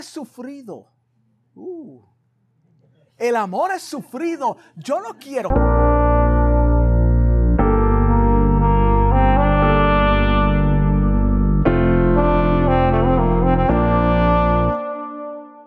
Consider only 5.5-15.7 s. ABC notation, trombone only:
X:1
M:4/4
L:1/16
Q:1/4=118
K:Gm
V:1 name="Trombone"
D12 z4 | z4 B,4 B,4 C2 D2- | D12- D2 z2 | z4 D4 C2 A, C B,2 C C |
D12 z4 |]